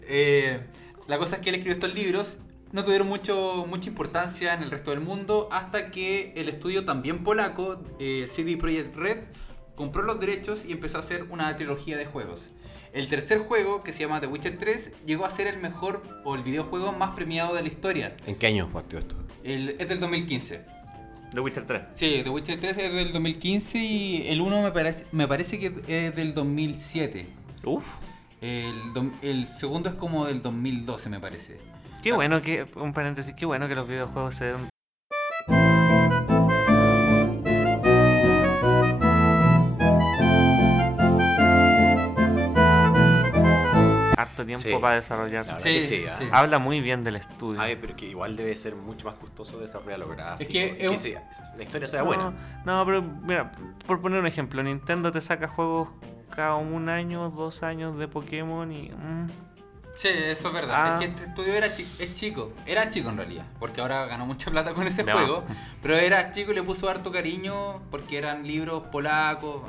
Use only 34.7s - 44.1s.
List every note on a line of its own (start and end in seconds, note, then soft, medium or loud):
35.12 35.29 D5 medium
35.31 35.40 E5 medium
35.48 35.87 A1 medium
35.48 35.87 E3 medium
35.48 35.88 A3 medium
35.48 35.87 A3 soft
35.48 35.88 C4 medium
35.48 35.87 C4 soft
35.48 35.87 E4 soft
35.48 35.89 E4 medium
35.48 36.05 C5 medium
35.88 36.26 E1 soft
35.88 36.05 E3 medium
35.88 36.26 A3 soft
35.88 36.06 A3 soft
35.88 36.26 C4 soft
35.88 36.06 C4 medium
35.88 36.26 E4 soft
35.88 36.06 E4 medium
36.10 36.18 B4 medium
36.28 36.65 A1 soft
36.28 36.45 E3 medium
36.28 36.45 A3 soft
36.28 36.65 A3 soft
36.28 36.65 C4 soft
36.28 36.45 C4 medium
36.28 36.66 E4 soft
36.28 36.46 E4 medium
36.28 36.38 A4 medium
36.48 36.68 C5 medium
36.66 37.05 A1 medium
36.66 37.05 D3 medium
36.66 37.05 A3 medium
36.66 37.04 A3 soft
36.66 37.04 D4 soft
36.66 37.06 D4 medium
36.66 37.05 F4 soft
36.66 37.06 F4 medium
36.66 37.22 D5 medium
37.06 37.43 A1 soft
37.06 37.23 D3 medium
37.06 37.23 A3 medium
37.06 37.44 A3 soft
37.06 37.44 D4 soft
37.06 37.24 D4 medium
37.06 37.44 F4 soft
37.06 37.24 F4 medium
37.45 37.82 A1 soft
37.45 37.62 D3 medium
37.45 37.82 A3 soft
37.45 37.63 A3 medium
37.45 37.82 D4 soft
37.45 37.63 D4 medium
37.45 37.82 F4 soft
37.45 37.63 F4 medium
37.45 37.64 E5 medium
37.65 37.74 F5 medium
37.83 38.21 B1 medium
37.83 38.21 B2 medium
37.83 38.21 F#3 medium
37.83 38.21 B3 soft
37.83 38.22 B3 medium
37.83 38.21 D#4 soft
37.83 38.22 D#4 medium
37.83 38.21 F#4 soft
37.83 38.22 F#4 medium
37.83 38.44 D#5 medium
38.22 38.60 F#1 soft
38.22 38.40 B2 soft
38.22 38.40 F#3 soft
38.22 38.60 B3 soft
38.22 38.40 B3 medium
38.22 38.60 D#4 soft
38.22 38.40 D#4 medium
38.22 38.60 F#4 soft
38.22 38.40 F#4 medium
38.43 38.61 C#5 medium
38.62 38.99 B1 soft
38.62 38.79 B2 soft
38.62 38.79 F#3 medium
38.62 38.99 B3 soft
38.62 38.79 B3 soft
38.62 38.99 D#4 soft
38.62 38.80 D#4 soft
38.62 39.00 F#4 soft
38.62 38.80 F#4 soft
38.62 38.81 B4 medium
38.82 38.91 D#5 medium
39.01 39.39 E2 medium
39.01 39.39 E3 medium
39.01 39.39 A3 medium
39.01 39.39 B3 soft
39.01 39.39 B3 medium
39.01 39.38 E4 soft
39.01 39.40 E4 medium
39.01 39.39 A4 soft
39.01 39.56 E5 medium
39.40 39.78 B1 soft
39.40 39.57 E3 medium
39.40 39.58 A3 medium
39.40 39.58 B3 soft
39.40 39.78 B3 soft
39.40 39.78 E4 soft
39.40 39.58 E4 medium
39.40 39.78 A4 soft
39.79 40.18 E2 soft
39.79 39.97 B2 soft
39.79 39.97 E3 soft
39.79 39.97 G#3 medium
39.79 40.18 B3 soft
39.79 39.98 B3 soft
39.79 40.18 E4 soft
39.79 39.98 E4 medium
39.79 40.18 G#4 soft
39.79 39.89 G#5 medium
40.00 40.13 B5 medium
40.13 40.20 A5 medium
40.18 40.57 F2 medium
40.18 40.57 C3 medium
40.18 40.57 F3 medium
40.18 40.58 A3 medium
40.18 40.57 C4 soft
40.18 40.58 C4 medium
40.18 40.57 F4 soft
40.18 40.58 F4 medium
40.18 40.57 A4 soft
40.18 40.81 G5 medium
40.58 40.97 C2 soft
40.58 40.76 C3 soft
40.58 40.76 F3 medium
40.58 40.76 A3 medium
40.58 40.96 C4 soft
40.58 40.76 C4 soft
40.58 40.97 F4 soft
40.58 40.76 F4 medium
40.58 40.97 A4 soft
40.79 40.88 F5 medium
40.98 41.36 F2 soft
40.98 41.16 C3 soft
40.98 41.16 F3 medium
40.98 41.16 A3 soft
40.98 41.35 C4 soft
40.98 41.16 C4 medium
40.98 41.36 F4 soft
40.98 41.16 F4 medium
40.98 41.36 A4 soft
40.98 41.07 F5 medium
41.19 41.37 G5 medium
41.37 41.75 F2 medium
41.37 41.75 D3 medium
41.37 41.76 A3 medium
41.37 41.75 D4 soft
41.37 41.76 D4 medium
41.37 41.75 F4 soft
41.37 41.76 F4 medium
41.37 41.75 A4 soft
41.37 41.93 F5 medium
41.76 42.14 F2 soft
41.76 41.94 D3 medium
41.76 41.94 A3 medium
41.76 42.14 D4 soft
41.76 41.94 D4 medium
41.76 42.14 F4 soft
41.76 41.94 F4 medium
41.76 42.14 A4 soft
41.96 42.05 E5 medium
42.16 42.53 F2 soft
42.16 42.33 D3 soft
42.16 42.34 A3 medium
42.16 42.53 D4 soft
42.16 42.34 D4 medium
42.16 42.53 F4 soft
42.16 42.34 F4 medium
42.16 42.54 A4 soft
42.16 42.25 C5 medium
42.37 42.45 D5 medium
42.55 42.92 E2 medium
42.55 42.93 E3 medium
42.55 42.94 A3 medium
42.55 42.92 B3 soft
42.55 42.94 B3 medium
42.55 42.93 E4 soft
42.55 42.95 E4 medium
42.55 42.93 A4 medium
42.55 42.85 B4 medium
42.84 42.88 A4 medium
42.94 43.31 B1 soft
42.94 43.11 E3 medium
42.94 43.12 A3 medium
42.94 43.32 B3 soft
42.94 43.12 B3 medium
42.94 43.32 E4 soft
42.94 43.12 E4 medium
42.94 43.32 A4 soft
42.94 43.21 B4 medium
43.23 43.28 C5 medium
43.33 43.71 E2 soft
43.33 43.50 B2 medium
43.33 43.51 E3 medium
43.33 43.51 G#3 medium
43.33 43.71 B3 soft
43.33 43.51 B3 medium
43.33 43.71 E4 soft
43.33 43.51 E4 medium
43.33 43.71 G#4 soft
43.33 43.38 D5 medium
43.44 43.64 C5 medium
43.64 43.73 B4 medium
43.72 43.88 A1 medium
43.72 43.85 E3 medium
43.72 43.85 A3 medium
43.72 43.85 C4 medium
43.72 43.86 C4 medium
43.72 43.86 E4 medium
43.72 43.85 A4 medium
43.72 44.15 A4 medium